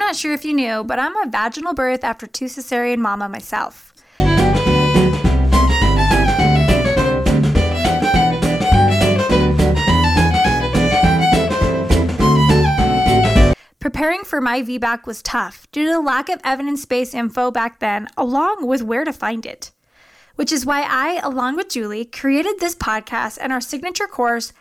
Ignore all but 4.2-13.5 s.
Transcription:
Already playing: upright bass G1
4.26 fiddle E4
4.37 steel-string acoustic guitar D3 F#3 B3 D4 G4, fiddle G4, kick, snare, hi-hat pedal
4.55 fiddle B4, snare
4.65 upright bass D2, steel-string acoustic guitar D3 F#3 B3 D4 G4, brush sweep, kick, snare
4.94 steel-string acoustic guitar D3 F#3 B3 D4 G4, kick, snare, hi-hat pedal
5.13 snare
5.24 upright bass C2, steel-string acoustic guitar C3 G3 B3 E4 G4, brush sweep, kick, snare
5.52 steel-string acoustic guitar C3 G3 B3 E4 G4, fiddle C6, kick, snare, hi-hat pedal
5.69 fiddle A#5, snare
5.81 upright bass G1, steel-string acoustic guitar C3 G3 B3 E4 G4, fiddle B5, brush sweep, kick, snare
5.98 fiddle A5
6.10 steel-string acoustic guitar C3 G3 B3 E4 G4, fiddle G#5, kick, snare, hi-hat pedal
6.26 fiddle G5, snare
6.38 upright bass D2, steel-string acoustic guitar D3 G3 C4 D4 G4, fiddle F#5, brush sweep, kick, snare
6.56 fiddle E5
6.68 upright bass B1, steel-string acoustic guitar D3 G3 C4 D4 G4, fiddle D5, kick, snare, hi-hat pedal
6.85 fiddle C#5, snare
6.96 upright bass C2, steel-string acoustic guitar D3 G3 C4 D4 G4, fiddle C5, brush sweep, kick, snare
7.25 upright bass D2, steel-string acoustic guitar D3 G3 C4 D4 G4, kick, snare, hi-hat pedal
7.43 snare
7.55 upright bass E2, steel-string acoustic guitar E3 B3 D4 G4, fiddle D5, brush sweep, kick, snare
7.73 fiddle E5
7.85 steel-string acoustic guitar E3 B3 D4 G4, fiddle F#5, kick, snare, hi-hat pedal
8.02 fiddle G5, snare
8.13 upright bass B1, steel-string acoustic guitar E3 B3 D4 G4, fiddle F#5, brush sweep, kick, snare
8.32 fiddle B4
8.42 steel-string acoustic guitar E3 B3 D4 G4, fiddle D5, kick, snare, hi-hat pedal
8.60 fiddle F#5, snare
8.72 upright bass G2, steel-string acoustic guitar D3 F#3 B3 D4 G4, fiddle G5, brush sweep, kick, snare
8.90 fiddle E5
9.00 steel-string acoustic guitar D3 F#3 B3 D4 G4, fiddle D5, kick, snare, hi-hat pedal
9.17 fiddle C5, snare
9.29 upright bass D2, steel-string acoustic guitar D3 F#3 B3 D4 G4, fiddle B4, brush sweep, kick, snare
9.58 steel-string acoustic guitar D3 F#3 B3 D4 G4, kick, snare, hi-hat pedal
9.75 fiddle A#5, snare
9.87 upright bass E2, steel-string acoustic guitar E3 B3 D4 G#4, fiddle B5, brush sweep, kick, snare
10.04 fiddle A5
10.15 steel-string acoustic guitar E3 B3 D4 G#4, fiddle G#5, kick, snare, hi-hat pedal
10.32 fiddle F#5, snare
10.44 upright bass B1, steel-string acoustic guitar E3 B3 D4 G#4, fiddle G#5, brush sweep, kick, snare
10.62 fiddle B4
10.73 steel-string acoustic guitar E3 B3 D4 G#4, fiddle D5, kick, snare, hi-hat pedal
10.91 fiddle F#5, snare
11.02 upright bass E2, steel-string acoustic guitar E3 G3 C4 E4 A4, fiddle G5, brush sweep, kick, snare
11.20 fiddle F#5
11.31 steel-string acoustic guitar E3 G3 C4 E4 A4, fiddle E5, kick, snare, hi-hat pedal
11.49 fiddle C5, snare
11.60 upright bass F#2, steel-string acoustic guitar E3 G3 C4 E4 A4, brush sweep, kick, snare
11.89 upright bass E2, steel-string acoustic guitar E3 G3 C4 E4 A4, kick, snare, hi-hat pedal
12.08 snare
12.18 upright bass D2, steel-string acoustic guitar D3 A3 C4 F#4 A4, fiddle C6, brush sweep, kick, snare
12.37 fiddle B5
12.48 steel-string acoustic guitar D3 A3 C4 F#4 A4, fiddle A5, kick, snare, hi-hat pedal
12.66 fiddle G5
12.77 upright bass B1, steel-string acoustic guitar D3 A3 C4 F#4 A4, fiddle F#5, brush sweep, kick, snare
13.06 upright bass A1, steel-string acoustic guitar D3 A3 C4 F#4 A4, hi-hat pedal
13.23 fiddle E5, snare
13.35 upright bass G1, steel-string acoustic guitar D3 F#3 B3 D4 G4, fiddle D5, brush sweep, kick, snare, crash

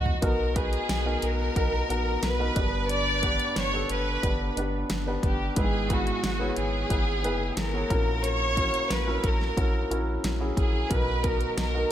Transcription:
Already playing: analog synth bass C#2, upright piano E3 B3 D#4, violin section F#4
0.06 floor tom
0.22 analog synth bass B1, upright piano B3 D#4 F#4 A#4, violin section A#4, kick, closed hi-hat
0.55 upright piano B3 D#4 F#4 B4, violin section G#4, kick, closed hi-hat
0.73 closed hi-hat
0.89 analog synth bass B1, snare, closed hi-hat
1.05 upright piano B3 D#4 F#4 A#4
1.22 analog synth bass B1, violin section A#4, closed hi-hat
1.56 analog synth bass B1, upright piano B3 D#4 F#4 A#4, kick, closed hi-hat
1.89 analog synth bass A#1, upright piano B3 D#4 F#4 A#4, closed hi-hat
2.23 analog synth bass B1, violin section B4, snare, closed hi-hat
2.39 upright piano B3 D#4 F#4 A#4
2.56 analog synth bass G1, upright piano G2 D3 B3 D4 G4 B4, kick, closed hi-hat
2.89 violin section D5, closed hi-hat
3.22 upright piano B3 D4 G4 B4, kick, closed hi-hat
3.40 closed hi-hat
3.56 analog synth bass G1, violin section C#5, snare, closed hi-hat
3.73 upright piano B3 D4 G4 A4
3.89 analog synth bass G1, violin section B4, closed hi-hat
4.23 analog synth bass G1, upright piano B3 D4 G4 B4, kick, closed hi-hat
4.57 analog synth bass G1, upright piano B3 D4 G4 B4, closed hi-hat
4.90 analog synth bass G1, snare, closed hi-hat
5.06 upright piano B3 D4 G4 B4
5.23 analog synth bass G1, violin section G4, kick, closed hi-hat
5.56 analog synth bass G#1, upright piano G#2 G#3 B3 E4 G#4 B4, violin section G#4, kick, closed hi-hat
5.90 upright piano B3 E4 G#4 B4, violin section F#4, kick, closed hi-hat
6.07 closed hi-hat
6.24 analog synth bass G#1, snare, closed hi-hat
6.40 upright piano B3 E4 G#4 C#5
6.56 analog synth bass G#1, violin section G#4, closed hi-hat
6.90 analog synth bass G#1, upright piano B3 E4 G#4 B4, kick, closed hi-hat
7.23 analog synth bass F#1, upright piano B3 E4 G#4 B4, closed hi-hat
7.57 analog synth bass G#1, violin section A#4, snare, closed hi-hat
7.73 upright piano B3 E4 G#4 C#5
7.90 analog synth bass A#1, upright piano A#2 A#3 C#4 E4 F#4 A#4, kick, closed hi-hat
8.24 violin section C#5, closed hi-hat
8.56 upright piano C#4 E4 F#4 A#4, kick, closed hi-hat
8.74 closed hi-hat
8.90 analog synth bass A#1, violin section B4, snare, closed hi-hat
9.06 upright piano C#4 E4 F#4 A#4
9.24 analog synth bass A#1, violin section A#4, kick, closed hi-hat
9.41 snare
9.56 analog synth bass A#1, upright piano C#4 E4 F#4 A#4, kick, closed hi-hat
9.90 analog synth bass A#1, upright piano C#4 E4 F#4 A#4, closed hi-hat
10.24 analog synth bass A#1, snare, closed hi-hat
10.40 upright piano C#4 E4 F#4 G#4
10.57 analog synth bass A#1, violin section G#4, kick, closed hi-hat
10.90 analog synth bass B1, upright piano B2 F#3 B3 D#4 F#4 A#4, violin section B4, kick, closed hi-hat
11.23 upright piano B3 D#4 F#4 A#4, violin section A#4, kick, closed hi-hat
11.41 closed hi-hat
11.57 analog synth bass B1, violin section A#4, snare, closed hi-hat
11.74 upright piano B3 D#4 F#4 A#4

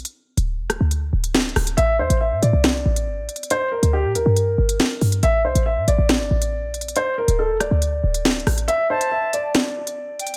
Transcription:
0.05 closed hi-hat
0.37 808-style bass D1, closed hi-hat
0.59 808-style bass F1
0.70 808-style bass D1, cross-stick, closed hi-hat
0.81 808-style bass D2
0.91 closed hi-hat
1.13 808-style bass D1
1.24 closed hi-hat
1.34 snare, closed hi-hat
1.42 closed hi-hat
1.49 closed hi-hat
1.56 808-style bass D1, cross-stick, open hi-hat
1.67 closed hi-hat
1.77 808-style bass A1, grand piano E5, closed hi-hat
1.99 808-style bass E2, grand piano C5
2.10 808-style bass A1, closed hi-hat
2.21 grand piano E5
2.32 808-style bass A2
2.42 808-style bass A2, grand piano D5, closed hi-hat
2.53 808-style bass C2
2.64 snare, closed hi-hat
2.86 808-style bass A1
2.96 closed hi-hat
3.07 808-style bass G1
3.18 808-style bass A1
3.29 closed hi-hat
3.36 closed hi-hat
3.43 closed hi-hat
3.50 grand piano C5, closed hi-hat
3.71 grand piano A#4
3.83 808-style bass D2, closed hi-hat
3.93 grand piano G4
4.04 808-style bass A#2
4.15 808-style bass D2, grand piano A#4, closed hi-hat
4.26 808-style bass G2
4.37 closed hi-hat
4.58 808-style bass G1
4.69 closed hi-hat
4.80 snare, closed hi-hat
5.01 808-style bass G2, open hi-hat
5.12 closed hi-hat
5.23 808-style bass A1, grand piano E5, closed hi-hat
5.44 808-style bass C2, grand piano C5
5.55 808-style bass A1, closed hi-hat
5.66 grand piano E5
5.77 808-style bass A2
5.88 808-style bass A1, grand piano D5, closed hi-hat
5.98 808-style bass A1
6.09 snare, closed hi-hat
6.20 808-style bass G1
6.31 808-style bass A1
6.42 closed hi-hat
6.63 808-style bass A#1
6.74 closed hi-hat
6.81 closed hi-hat
6.88 closed hi-hat
6.96 grand piano C5, closed hi-hat
7.18 grand piano A#4
7.28 808-style bass D1, closed hi-hat
7.39 grand piano A4
7.50 808-style bass F1
7.60 808-style bass D1, grand piano D5, cross-stick, closed hi-hat
7.71 808-style bass D2
7.82 closed hi-hat
8.04 808-style bass D1
8.14 closed hi-hat
8.25 snare, closed hi-hat
8.32 closed hi-hat
8.40 closed hi-hat
8.47 808-style bass A1, cross-stick, open hi-hat
8.58 closed hi-hat
8.68 grand piano E5, closed hi-hat
8.90 grand piano C5, flute A5
9.01 closed hi-hat
9.11 grand piano E5
9.33 grand piano D5, closed hi-hat
9.55 snare, closed hi-hat
9.87 closed hi-hat
10.19 flute G5, closed hi-hat
10.27 closed hi-hat

